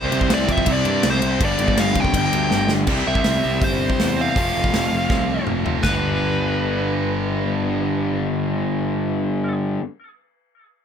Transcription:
0.00 1.40 C3 loud
0.00 1.41 G3 loud
0.00 1.41 C4 loud
0.00 1.41 E4 loud
0.00 0.34 C5 medium
0.12 0.28 C2 loud
0.12 crash medium
0.21 kick medium
0.30 0.46 C2 loud
0.30 0.52 D5 medium
0.30 snare loud
0.30 crash medium
0.48 0.64 F2 loud
0.48 0.70 E5 medium
0.48 kick medium
0.48 crash medium
0.58 kick medium
0.66 0.83 C2 loud
0.66 kick loud
0.66 crash medium
0.72 1.08 D5 loud
0.85 1.02 G2 loud
0.85 crash medium
1.03 1.20 C2 medium
1.03 snare loud
1.03 crash loud
1.10 1.42 C5 loud
1.22 1.38 C2 medium
1.22 crash medium
1.40 1.57 G1 medium
1.40 2.87 G2 loud
1.40 2.87 D3 loud
1.40 2.88 G3 loud
1.40 2.88 B3 loud
1.40 2.88 D4 loud
1.40 kick loud
1.40 crash loud
1.45 1.81 D5 loud
1.59 1.76 G1 loud
1.59 crash medium
1.68 kick medium
1.78 1.94 G1 loud
1.78 2.00 F5 loud
1.78 snare loud
1.78 crash loud
1.95 2.11 C2 medium
1.95 kick medium
1.95 crash medium
2.00 2.72 G5 loud
2.05 kick medium
2.13 2.30 G1 loud
2.13 kick loud
2.13 crash medium
2.33 2.49 D2 medium
2.33 crash medium
2.51 2.68 G1 medium
2.51 snare medium
2.68 2.87 G1 medium
2.68 snare loud
2.87 3.02 C2 medium
2.87 4.35 C3 medium
2.87 4.35 G3 medium
2.87 4.36 C4 medium
2.87 kick loud
2.87 crash loud
2.91 4.36 E4 loud
3.07 3.20 C2 medium
3.07 3.64 E5 medium
3.15 kick medium
3.24 3.39 C2 loud
3.24 snare loud
3.24 open hi-hat medium
3.45 3.58 C2 medium
3.62 3.89 G1 medium
3.62 4.20 C5 medium
3.62 kick loud
3.62 open hi-hat medium
3.90 kick medium
4.00 4.27 E2 medium
4.00 snare loud
4.00 open hi-hat medium
4.17 4.35 C3 medium
4.17 4.36 G3 medium
4.17 4.35 C4 medium
4.21 5.45 F5 medium
4.35 4.50 F1 medium
4.35 5.63 F2 medium
4.35 5.64 C3 loud
4.35 5.82 F3 medium
4.35 5.83 A3 medium
4.35 5.83 C4 loud
4.35 5.84 F4 medium
4.35 kick loud
4.35 open hi-hat medium
4.55 4.69 F1 medium
4.64 kick medium
4.73 4.87 F1 medium
4.73 snare loud
4.73 open hi-hat medium
4.93 5.06 F1 medium
5.10 5.37 C2 medium
5.10 kick loud
5.10 snare medium
5.47 5.74 F1 medium
5.47 mid tom medium
5.64 5.82 F2 medium
5.64 5.83 C3 medium
5.64 5.82 F3 medium
5.64 floor tom medium
5.83 9.77 G1 medium
5.83 9.80 G2 medium
5.83 9.81 D3 medium
5.83 9.82 G3 medium
5.83 9.84 B3 medium
5.83 9.55 B4 medium
5.83 kick medium
5.83 snare medium
5.83 ride bell medium
5.87 9.84 D4 loud

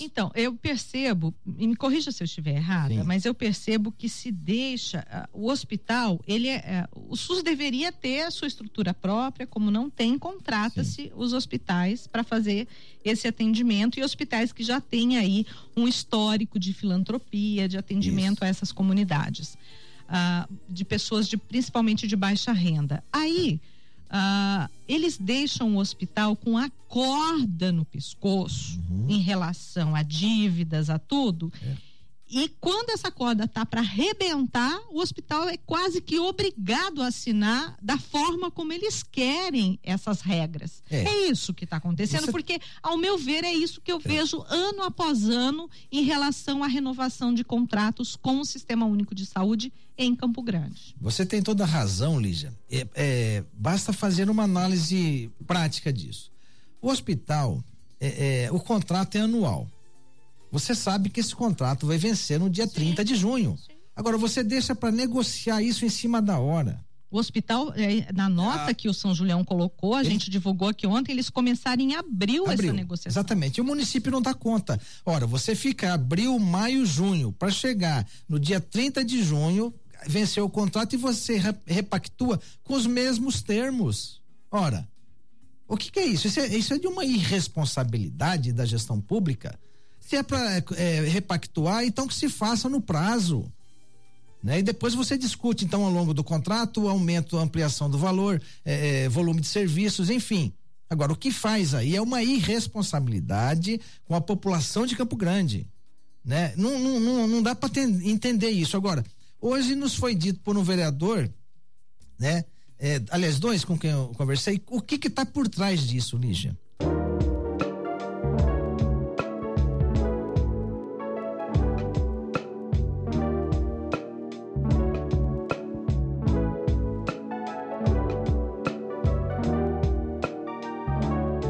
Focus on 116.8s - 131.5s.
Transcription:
116.80 117.57 D#2 loud
116.80 118.33 G3 medium
116.80 118.35 D4 medium
116.80 118.37 D#4 medium
116.80 117.04 B4 medium
116.80 117.03 D5 medium
116.80 closed hi-hat medium
116.86 118.39 F4 medium
116.86 117.24 A#4 medium
117.20 kick loud
117.20 closed hi-hat medium
117.45 117.61 G4 medium
117.45 117.60 A#4 medium
117.60 117.83 A#4 medium
117.60 117.83 D5 medium
117.60 cross-stick loud
117.60 closed hi-hat medium
117.85 118.00 D5 medium
117.85 118.00 F5 medium
118.00 118.22 A#4 medium
118.00 118.22 D5 medium
118.00 closed hi-hat medium
118.23 118.38 C#2 medium
118.23 118.61 G4 medium
118.23 118.61 A#4 medium
118.33 119.89 A3 medium
118.33 119.93 D4 medium
118.39 118.75 D2 loud
118.39 119.95 E4 medium
118.39 kick loud
118.39 closed hi-hat medium
118.44 118.49 F4 medium
118.44 118.82 C#5 medium
118.51 118.84 F#4 medium
118.79 119.01 C#2 medium
118.79 kick medium
118.79 closed hi-hat medium
119.18 119.41 C#5 medium
119.18 119.41 E5 medium
119.18 cross-stick loud
119.18 closed hi-hat medium
119.42 119.80 A4 medium
119.42 119.79 C#5 medium
119.42 muted fingered electric bass stroke soft
119.57 119.96 C#2 medium
119.57 kick medium
119.57 closed hi-hat medium
119.81 120.19 F#4 medium
119.81 120.19 A4 medium
119.81 kick medium
119.90 121.47 A3 medium
119.90 121.50 C#4 medium
119.95 120.32 A1 loud
119.95 121.52 E4 medium
119.95 kick medium
119.95 closed hi-hat medium
120.01 120.77 G#4 medium
120.01 120.79 B4 medium
120.36 120.72 G#1 medium
120.36 kick medium
120.36 closed hi-hat medium
120.99 121.15 A4 medium
120.99 121.15 C#5 medium
121.16 121.38 C#5 medium
121.16 121.38 E5 medium
121.39 121.77 E5 medium
121.39 121.77 G#5 medium
121.48 123.07 A3 medium
121.48 123.08 D4 medium
121.54 121.91 G1 loud
121.54 123.10 F#4 medium
121.54 kick loud
121.54 closed hi-hat medium
121.59 123.12 G4 medium
121.59 123.14 B4 medium
121.78 cross-stick soft
121.95 kick medium
121.95 closed hi-hat medium
122.34 cross-stick loud
122.34 closed hi-hat medium
122.73 123.16 F#1 medium
122.73 kick medium
122.73 closed hi-hat medium
123.07 124.65 A#3 medium
123.07 124.67 D#4 medium
123.12 123.89 D#2 medium
123.12 124.69 F4 medium
123.12 closed hi-hat medium
123.18 124.70 G4 medium
123.18 124.72 D5 medium
123.52 kick medium
123.52 closed hi-hat medium
123.92 cross-stick loud
123.92 closed hi-hat medium
124.31 closed hi-hat medium
124.56 124.70 C#2 medium
124.64 126.21 A3 medium
124.64 126.24 D4 medium
124.70 125.07 D2 loud
124.70 126.26 E4 medium
124.70 kick loud
124.70 closed hi-hat medium
124.75 126.28 F#4 medium
124.75 126.30 C#5 medium
124.94 cross-stick soft
125.11 125.33 C#2 medium
125.11 kick medium
125.11 closed hi-hat medium
125.50 cross-stick loud
125.50 closed hi-hat medium
125.74 muted fingered electric bass stroke soft
125.88 126.25 C#2 medium
125.88 kick medium
125.88 closed hi-hat medium
126.22 127.79 A3 medium
126.22 127.82 C#4 medium
126.27 126.49 A1 loud
126.27 127.84 E4 medium
126.27 kick medium
126.27 closed hi-hat medium
126.33 127.86 G#4 medium
126.33 127.88 B4 medium
126.68 127.04 G#1 medium
126.68 kick loud
126.68 closed hi-hat medium
127.07 cross-stick loud
127.07 closed hi-hat medium
127.31 127.47 F#5 medium
127.31 127.47 A5 medium
127.47 127.69 E5 medium
127.47 127.69 G#5 medium
127.47 closed hi-hat medium
127.71 128.08 C#5 medium
127.71 128.08 E5 medium
127.80 129.38 A3 medium
127.80 129.40 D4 medium
127.86 128.23 G1 loud
127.86 129.42 F#4 medium
127.86 kick loud
127.86 closed hi-hat medium
127.91 129.44 G4 medium
127.91 128.30 B4 medium
128.10 cross-stick soft
128.26 kick medium
128.26 closed hi-hat medium
128.65 cross-stick loud
128.65 closed hi-hat medium
128.90 129.05 B4 medium
128.90 129.05 D5 medium
129.04 129.41 F#1 loud
129.04 129.28 C#5 medium
129.04 129.28 E5 medium
129.04 kick medium
129.04 closed hi-hat medium
129.30 129.51 D5 medium
129.30 129.67 F#5 medium
129.38 130.96 A#3 medium
129.38 130.98 D#4 medium
129.43 130.20 D#2 loud
129.43 131.00 F4 medium
129.43 closed hi-hat medium
129.49 129.55 F#4 medium
129.49 130.26 D5 medium
129.56 131.05 G4 medium
129.83 kick loud
129.83 closed hi-hat medium
130.23 cross-stick loud
130.23 closed hi-hat medium
130.47 130.62 A#5 medium
130.47 130.63 D6 medium
130.63 130.86 G5 medium
130.63 130.85 A#5 medium
130.63 closed hi-hat medium
130.87 131.02 C#2 loud
130.87 131.25 D#5 soft
130.87 131.24 G5 medium
130.96 131.50 A3 medium
130.96 131.50 D4 medium
131.02 131.39 D2 loud
131.02 131.50 E4 medium
131.02 closed hi-hat medium
131.07 131.13 F4 medium
131.07 131.46 C#5 medium
131.14 131.42 F#4 medium
131.42 131.50 C#2 medium
131.42 131.50 F#4 medium
131.42 131.50 A4 medium
131.42 closed hi-hat medium

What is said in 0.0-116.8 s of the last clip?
Então, eu percebo, e me corrija se eu estiver errada, Sim. mas eu percebo que se deixa uh, o hospital, ele é, o SUS deveria ter a sua estrutura própria, como não tem, contrata-se os hospitais para fazer esse atendimento e hospitais que já têm aí um histórico de filantropia, de atendimento Isso. a essas comunidades. Uh, de pessoas de principalmente de baixa renda. Aí, ah, eles deixam o hospital com a corda no pescoço uhum. em relação a dívidas, a tudo. É e quando essa corda tá para arrebentar, o hospital é quase que obrigado a assinar da forma como eles querem essas regras. É, é isso que está acontecendo, Você... porque, ao meu ver, é isso que eu é. vejo ano após ano em relação à renovação de contratos com o Sistema Único de Saúde em Campo Grande. Você tem toda a razão, Lígia. É, é basta fazer uma análise prática disso. O hospital, é, é, o contrato é anual. Você sabe que esse contrato vai vencer no dia sim, 30 de junho. Sim. Agora, você deixa para negociar isso em cima da hora. O hospital, eh, na nota ah, que o São Julião colocou, a ele, gente divulgou aqui ontem, eles começaram em abril, abril, essa negociação. Exatamente. E o município não dá conta. Ora, você fica abril, maio, junho, para chegar no dia 30 de junho, vencer o contrato e você repactua com os mesmos termos. Ora, o que, que é isso? Isso é, isso é de uma irresponsabilidade da gestão pública. Se é para é, repactuar, então que se faça no prazo. Né? E depois você discute, então, ao longo do contrato, aumento, ampliação do valor, é, é, volume de serviços, enfim. Agora, o que faz aí é uma irresponsabilidade com a população de Campo Grande. Né? Não, não, não, não dá para entender isso. Agora, hoje nos foi dito por um vereador, né? É, aliás, dois com quem eu conversei, o que está por trás disso, Lígia?